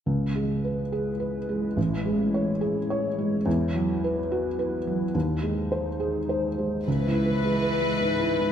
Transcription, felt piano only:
X:1
M:3/4
L:1/8
Q:1/4=105
K:C#m
V:1 name="Felt piano" clef=bass
C,, G, B G B G, | A,,, G, c G c G, | E,, F, B F B F, | D,, G, ^B G B G, |
(3C,, E B (3G, B G, (3G,, E G,, |]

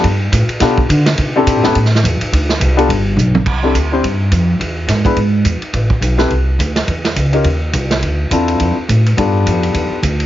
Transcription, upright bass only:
X:1
M:4/4
L:1/8
Q:"Swing" 1/4=210
K:C
V:1 name="Upright bass" clef=bass
G,,2 A,, z B,,2 D,2 | C,2 (3B,, A,, G,, A,,2 E,, z | D,,2 C,,2 G,,,2 B,,,2 | C,,2 D,,2 G,,2 F,,2 |
E,,2 ^G,,2 G,,2 E,, z | A,,,2 B,,,2 C,,2 D,,2 | E,,2 _D,,2 _E,,2 C,,2 | D,,2 E,,2 F,, z A,,2 |
G,,2 F,,2 E,, z D,,2 |]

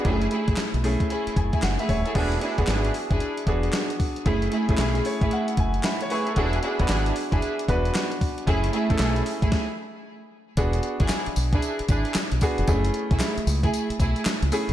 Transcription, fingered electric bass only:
X:1
M:4/4
L:1/16
Q:"Swing 16ths" 1/4=114
K:Emix
V:1 name="Fingered electric bass" clef=bass
F,,,2 z A,,, z B,,,2 z3 F,,, z F,,, z ^D,,, z | E,,,2 z F,,, G,,,2 z F,,, z2 E,,,2 z4 | F,,,2 z A,,, B,,,2 z A,,, z2 F,,,2 z4 | E,,,2 z F,,, G,,,2 z F,,, z2 E,,,2 z4 |
F,,,2 z A,,, B,,,2 z A,,, z8 | E,,,2 z G,,, z2 B,,,2 z2 G,,, z2 B,,, z ^E,,, | F,,,2 z B,,, z2 C,,2 z2 B,,, z2 C,, z ^D,,, |]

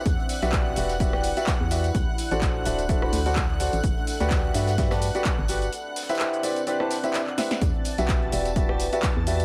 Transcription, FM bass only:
X:1
M:4/4
L:1/16
Q:"Swing 16ths" 1/4=127
K:Em
V:1 name="FM bass" clef=bass
E,, z2 B,,,3 E,,,4- E,,, z2 E,,3 | D,, z2 A,,,3 D,,,4 D,,4- D,, A,,, | G,,, z2 D,,3 G,,4- G,, z2 G,,,3 | z16 |
E,, z2 B,,,3 E,,,4- E,,, z2 E,,3 |]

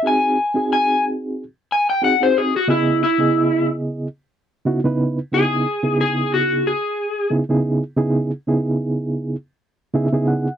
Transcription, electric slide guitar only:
X:1
M:4/4
L:1/16
Q:"Swing 16ths" 1/4=91
K:C#m
V:1 name="Electric slide guitar"
g4 g2 z4 g =g f ^B ^G F | E2 E4 z8 z2 | G4 G2 F2 G4 z4 | z16 |]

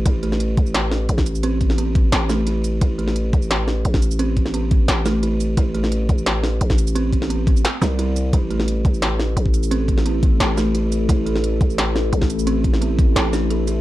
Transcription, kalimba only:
X:1
M:4/4
L:1/8
Q:1/4=174
K:Am
V:1 name="Kalimba"
E A,4 z3 | C2 B,3 A, E z | E A,4 z3 | C2 B,3 A, E z |
E A,4 z3 | C2 B,3 G, E z | E A,4 z3 | C2 B,2 A A, E z |
E A,4 z3 | C2 B,2 A D A E |]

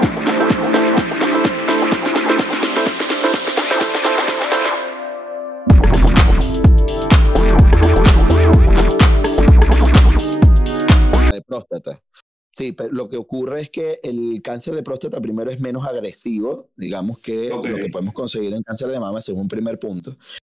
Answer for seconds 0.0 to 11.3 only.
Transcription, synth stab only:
X:1
M:4/4
L:1/16
Q:"Swing 16ths" 1/4=127
K:Ephr
V:1 name="Synth stab"
z3 [EAc] z2 [EAc] z4 [EAc] z2 [EAc] z | z3 [EAc] z3 [EAc] z3 [EAc] z3 [EAc] | [EAc] z [EAc] z [EAc] z [EAc] z8 z | z16 |
z16 | z16 |]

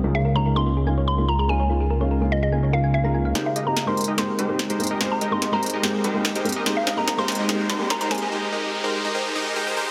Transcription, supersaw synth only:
X:1
M:4/4
L:1/16
Q:1/4=145
K:Ab
V:1 name="Supersaw synth"
z16 | z16 | [A,EGBc]2 [A,EGBe]3 [A,EGBc]2 [A,EGBe] [A,EGBc]2 [A,EGBc]3 [A,EGBc]2 [A,EGBe] | [A,EGBc]2 [A,EGBe]3 [A,EGBc]2 [A,EGBe] [A,EGBc]2 [A,EGBc]3 [A,EGBc]2 [A,EGBe] |
[A,EGBc]2 [A,EGBe]3 [A,EGBc]2 [A,EGBe] [A,EGBc]2 [A,EGBc]3 [A,EGBc]2 [A,EGBe] | [A,EGBc]2 [A,EGBe]3 [A,EGBc]2 [A,EGBe] [A,EGBc]2 [A,EGBe]2 [A,EGBc] [A,EGBc] [A,EGBc]2 |]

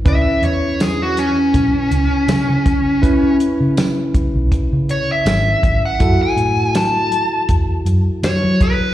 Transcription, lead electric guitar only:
X:1
M:4/4
L:1/16
Q:"Swing 16ths" 1/4=81
K:C#m
V:1 name="Lead electric guitar"
e2 c2 G F C8- C2- | C2 z8 c e4 f- | f g3 a4 z4 c2 B2 |]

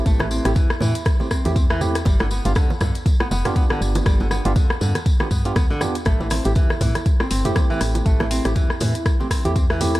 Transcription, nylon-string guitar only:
X:1
M:4/4
L:1/16
Q:"Swing 16ths" 1/4=120
K:Am
V:1 name="Nylon-string guitar"
A, E, C G E, z E, z2 C C G C E, z2 | G, D, B, F D, z D, z2 B, B, F B, D, z2 | G, D, B, F D, z D, z2 B, B, F B, D, z2 | A, E, C G E, z E, z2 C C G C E, z2 |
A, E, C G E, z E, z2 C C G C E, z2 |]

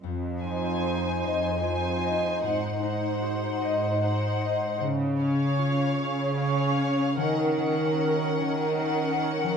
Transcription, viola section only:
X:1
M:6/8
L:1/8
Q:3/8=50
K:Fphr
V:1 name="Viola section"
z [Ec]3 [Ec]2 | [Ec] [Ec]3 [Ec]2 | z [Dd]3 [Dd]2 | [DB] [DB]3 [DB]2 |]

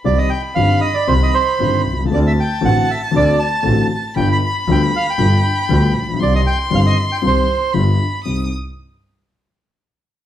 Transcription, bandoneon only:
X:1
M:4/4
L:1/16
Q:1/4=117
K:Cm
V:1 name="Bandoneon"
d e g2 f2 e d c e c4 z2 | d =e g2 ^f2 e2 d2 =a4 z2 | g =b b2 g2 f g6- g z2 | d e g2 f e2 g c4 z4 |
z16 |]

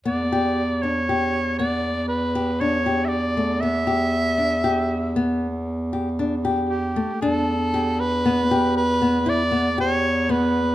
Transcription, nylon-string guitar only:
X:1
M:7/4
L:1/8
Q:1/4=117
K:Edor
V:1 name="Nylon-string guitar"
B, G2 D G2 B,2 z G D G2 A, | B, G2 D G2 B,2 z G D G2 A, | D2 G2 B, G2 B, E B, G2 B,2 |]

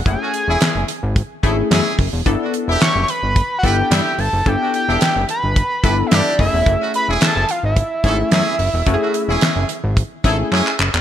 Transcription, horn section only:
X:1
M:4/4
L:1/16
Q:1/4=109
K:F#dor
V:1 name="Horn section"
z [A,CF] z [CEG]3 z4 [CEA] z [CEG]2 z2 | z [B,=DF] z [DE=G]3 z4 [EGB] z [DEG]2 z2 | z [B,=DF] z [DE=G]3 z4 [EGB] z [DEG]2 z2 | z [A,CF] z [CEG]3 z4 [CEA] z [CEG]2 z2 |
z [A,CF] z [CEG]3 z4 [CEA] z [CEG]2 z2 |]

